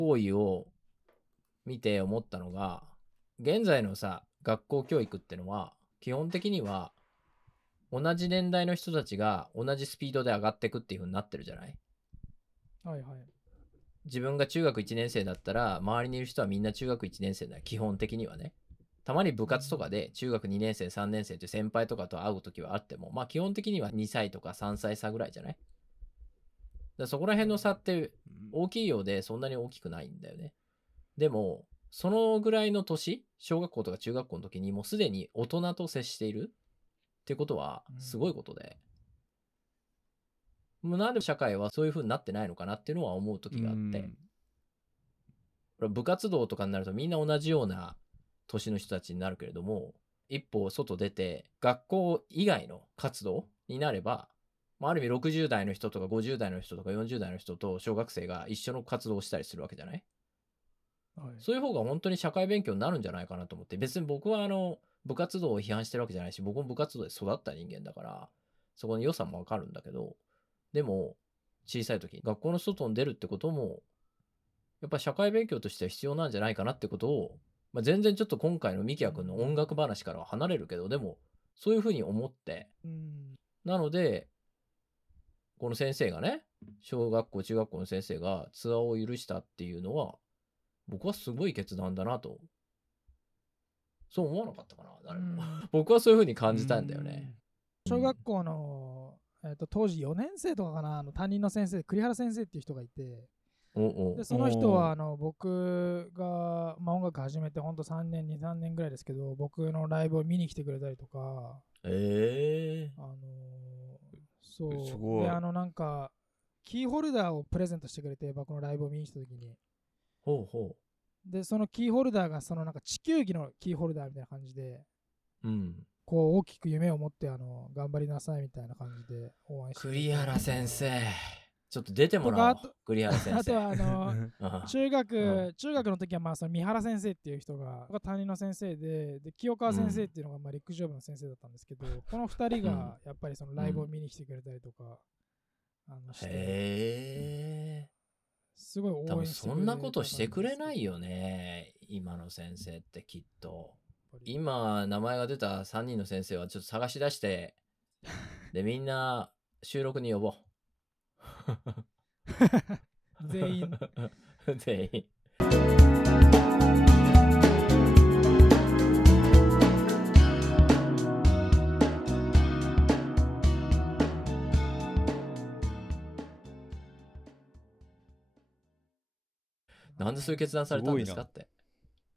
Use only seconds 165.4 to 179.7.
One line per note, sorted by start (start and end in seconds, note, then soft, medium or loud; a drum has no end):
165.40 165.51 C#3 medium
165.40 165.51 F#3 medium
165.40 165.50 B3 medium
165.40 165.51 E4 medium
165.40 165.51 F#4 medium
165.40 167.66 B4 medium
165.40 167.65 D#6 medium
165.40 shaker medium
165.49 165.95 C#2 loud
165.49 166.06 C#3 medium
165.49 167.64 F#3 medium
165.49 166.87 F#3 medium
165.49 167.65 A3 medium
165.49 167.66 B3 medium
165.49 166.06 B3 medium
165.49 166.06 D#4 medium
165.49 165.67 D#4 medium
165.49 167.66 D#4 medium
165.49 166.05 A4 medium
165.49 165.67 B4 loud
165.49 170.12 F#5 medium
165.49 167.68 A5 medium
165.49 closed hi-hat medium
165.49 shaker medium
165.54 167.67 A4 medium
165.69 shaker soft
165.78 166.05 C#4 medium
165.78 kick loud
165.78 closed hi-hat medium
165.78 shaker medium
165.95 shaker soft
166.05 166.41 C#2 medium
166.05 166.87 B3 soft
166.05 166.32 C#4 medium
166.05 166.89 D#4 medium
166.05 166.22 F#4 medium
166.05 166.90 A4 medium
166.05 166.22 D#5 medium
166.05 closed hi-hat medium
166.22 kick medium
166.22 shaker medium
166.32 166.91 C#4 medium
166.32 166.60 A4 medium
166.32 166.59 F#5 medium
166.32 snare loud
166.32 closed hi-hat loud
166.32 shaker medium
166.50 shaker medium
166.60 166.82 C#2 medium
166.60 166.76 B4 medium
166.60 166.76 G#5 medium
166.60 closed hi-hat medium
166.60 shaker soft
166.75 shaker medium
166.87 167.09 C#3 loud
166.87 167.40 F#3 medium
166.87 167.41 B3 medium
166.87 167.45 B3 loud
166.87 167.42 D#4 medium
166.87 167.44 A4 medium
166.87 kick medium
166.87 closed hi-hat medium
166.87 shaker medium
167.04 snare soft
167.04 shaker medium
167.14 167.59 D#2 loud
167.14 167.42 A4 medium
167.14 167.41 F#5 medium
167.14 kick medium
167.14 closed hi-hat medium
167.14 shaker soft
167.31 shaker medium
167.41 167.69 F#3 medium
167.41 167.69 B3 medium
167.41 167.68 D#4 medium
167.41 167.59 F#4 medium
167.41 167.73 G#4 loud
167.41 167.71 A4 medium
167.41 167.58 D#5 medium
167.41 snare loud
167.41 closed hi-hat medium
167.41 shaker medium
167.59 shaker medium
167.67 167.91 C#2 loud
167.67 169.02 F#3 medium
167.67 168.25 F#3 medium
167.67 169.03 A3 medium
167.67 170.13 A3 medium
167.67 168.23 A3 medium
167.67 168.22 C4 medium
167.67 169.03 C4 medium
167.67 169.04 D#4 medium
167.67 167.86 D#4 medium
167.67 167.85 C5 medium
167.67 169.04 G#5 medium
167.67 169.04 C6 medium
167.67 closed hi-hat medium
167.67 shaker medium
167.71 168.25 C#3 medium
167.71 168.52 F#4 loud
167.71 169.05 G#4 medium
167.86 shaker medium
167.96 168.32 C#2 loud
167.96 kick loud
167.96 closed hi-hat medium
167.96 shaker medium
168.11 shaker soft
168.23 169.06 F#3 soft
168.23 169.05 A3 soft
168.23 169.06 C4 medium
168.23 168.41 F#4 medium
168.23 168.40 D#5 medium
168.23 closed hi-hat medium
168.39 169.02 C2 medium
168.39 kick medium
168.39 shaker soft
168.51 169.09 D#4 medium
168.51 168.78 F#4 medium
168.51 168.78 D#5 medium
168.51 snare loud
168.51 closed hi-hat loud
168.51 shaker medium
168.67 shaker soft
168.79 168.95 D#4 medium
168.79 168.95 C5 medium
168.79 closed hi-hat medium
168.79 shaker soft
168.94 shaker medium
169.04 169.28 B1 medium
169.04 169.59 B2 medium
169.04 170.12 F#3 medium
169.04 169.60 F#3 medium
169.04 170.13 A3 medium
169.04 169.61 A3 medium
169.04 170.14 B3 medium
169.04 169.89 E4 medium
169.04 169.62 E4 medium
169.04 170.12 E4 medium
169.04 170.14 E5 medium
169.04 170.14 B5 loud
169.04 kick medium
169.04 closed hi-hat loud
169.04 shaker medium
169.09 170.15 A4 medium
169.23 snare soft
169.23 shaker medium
169.33 169.77 B1 medium
169.33 169.60 D#4 medium
169.33 169.60 B4 medium
169.33 kick medium
169.33 closed hi-hat medium
169.33 shaker soft
169.50 shaker medium
169.60 170.14 B2 medium
169.60 170.15 F#3 medium
169.60 170.16 A3 medium
169.60 169.77 E4 medium
169.60 170.17 E4 medium
169.60 169.76 A4 medium
169.60 snare loud
169.60 closed hi-hat medium
169.60 shaker medium
169.77 shaker medium
169.87 170.03 B3 medium
169.87 170.03 G#4 medium
169.87 closed hi-hat medium
169.87 shaker medium
170.05 shaker soft
170.13 170.51 C#2 medium
170.13 171.24 C#3 medium
170.13 171.25 E3 medium
170.13 174.21 B3 medium
170.13 171.25 B3 medium
170.13 174.22 D#4 medium
170.13 174.21 E4 medium
170.13 kick loud
170.13 closed hi-hat medium
170.18 171.26 D#4 loud
170.18 174.23 F#4 medium
170.18 171.26 F#4 medium
170.42 closed hi-hat medium
170.59 170.68 D#2 medium
170.59 kick medium
170.69 170.97 C#3 medium
170.69 snare loud
170.69 closed hi-hat medium
170.97 171.19 B2 medium
170.97 closed hi-hat medium
171.25 171.47 F#2 medium
171.25 172.09 B3 medium
171.25 172.07 D#4 medium
171.25 172.05 F#4 medium
171.25 kick medium
171.25 closed hi-hat medium
171.52 171.96 D#2 medium
171.52 kick medium
171.52 closed hi-hat medium
171.81 snare loud
171.81 closed hi-hat medium
172.06 172.29 C2 medium
172.06 172.34 B3 soft
172.06 172.35 D#4 soft
172.06 172.34 F#4 medium
172.06 closed hi-hat medium
172.33 172.70 C#2 loud
172.33 173.43 C#3 medium
172.33 173.41 E3 medium
172.33 173.43 B3 medium
172.33 173.44 D#4 medium
172.33 kick loud
172.33 closed hi-hat medium
172.38 173.45 F#4 medium
172.61 closed hi-hat medium
172.78 172.87 C#2 medium
172.78 kick medium
172.89 173.11 C#3 medium
172.89 snare loud
172.89 closed hi-hat medium
173.17 173.39 B2 medium
173.17 kick medium
173.17 closed hi-hat medium
173.43 173.71 C#2 medium
173.43 174.25 E3 medium
173.43 174.28 B3 medium
173.43 174.27 D#4 medium
173.43 174.25 F#4 medium
173.43 kick medium
173.43 closed hi-hat medium
173.71 173.93 D#2 medium
173.71 kick medium
173.71 closed hi-hat medium
173.99 174.20 D#2 medium
173.99 snare loud
173.99 closed hi-hat medium
174.23 174.83 C#2 medium
174.23 176.39 F#3 medium
174.23 176.40 B3 medium
174.23 176.41 D#4 medium
174.23 174.54 D#4 medium
174.23 174.53 A4 medium
174.23 closed hi-hat medium
174.29 174.53 B3 soft
174.29 176.42 A4 medium
174.52 175.62 C#3 medium
174.52 175.61 F#3 medium
174.52 175.62 B3 medium
174.52 175.64 D#4 medium
174.52 kick loud
174.52 closed hi-hat medium
174.57 175.65 A4 medium
174.80 closed hi-hat medium
174.97 175.06 F#2 medium
174.97 kick medium
175.07 175.36 C#3 medium
175.07 snare loud
175.07 closed hi-hat medium
175.36 175.57 B2 medium
175.36 closed hi-hat medium
175.62 175.84 A2 medium
175.62 176.50 F#3 medium
175.62 176.45 B3 medium
175.62 176.46 D#4 medium
175.62 176.44 A4 medium
175.62 kick medium
175.62 closed hi-hat medium
175.90 176.34 D#2 medium
175.90 kick medium
175.90 closed hi-hat medium
176.18 snare loud
176.18 closed hi-hat medium
176.42 176.67 C#2 medium
176.42 178.85 G#3 medium
176.42 178.86 C4 medium
176.42 178.87 F#4 medium
176.42 176.72 A4 medium
176.42 closed hi-hat medium
176.46 176.72 C4 soft
176.46 176.73 D#4 medium
176.46 178.88 A4 medium
176.70 177.07 C#2 medium
176.70 177.85 C#3 medium
176.70 177.80 F#3 medium
176.70 177.82 C4 medium
176.70 177.83 D#4 medium
176.70 kick loud
176.70 closed hi-hat medium
176.75 177.83 A4 medium
176.99 closed hi-hat medium
177.15 177.24 C#2 medium
177.15 kick medium
177.26 177.48 C#3 medium
177.26 snare loud
177.26 closed hi-hat medium
177.54 177.76 A2 medium
177.54 kick medium
177.54 closed hi-hat medium
177.81 178.03 A1 medium
177.81 178.70 F#3 medium
177.81 178.66 C4 medium
177.81 178.64 D#4 medium
177.81 178.63 A4 medium
177.81 kick medium
177.81 closed hi-hat medium
177.99 snare soft
178.09 178.30 C2 medium
178.09 kick medium
178.09 closed hi-hat medium
178.36 178.58 C2 medium
178.36 snare loud
178.36 closed hi-hat medium
178.63 178.85 D#2 medium
178.63 178.92 C4 soft
178.63 178.91 D#4 soft
178.63 178.91 A4 soft
178.63 closed hi-hat medium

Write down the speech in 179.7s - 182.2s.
なんでそういう決断されたんですかって。